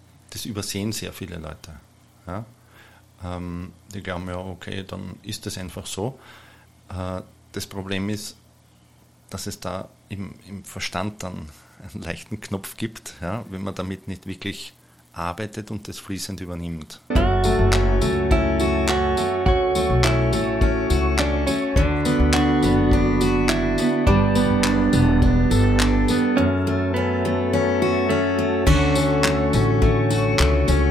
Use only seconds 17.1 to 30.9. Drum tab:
CC |--------|--------|--------|--------|
TB |-x-x-x-x|-x-x-x-x|-x-x-x-x|-x-x-x-x|
CP |--x---x-|--x---x-|--x---x-|--x---x-|
BD |o---o---|o---o---|o---o---|o---o---|

CC |--------|x-------|
TB |--------|-x-x-x-x|
CP |--------|--x---x-|
BD |--------|o---o---|